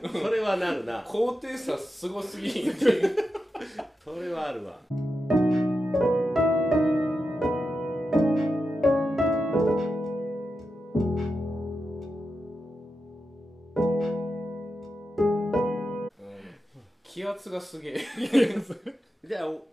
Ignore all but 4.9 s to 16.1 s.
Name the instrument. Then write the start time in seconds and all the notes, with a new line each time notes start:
upright piano
Already playing: C#3 G#3 E4
5.30 B2 F#3 D#4 F#4 D#5
5.94 C#5
6.01 B3 B4
6.36 E4 E5
6.71 D#4 D#5
7.42 B3 B4
8.13 A2 E3 C#4 D#4 D#5
8.83 C#4 C#5
9.18 E4 E5
9.53 E3 G#3 B3 B4
9.60 A4
9.67 B3 B4
10.95 E2 B2 G#3
13.76 E3 G#3 B3 B4
15.18 G#3 G#4
15.53 B3 B4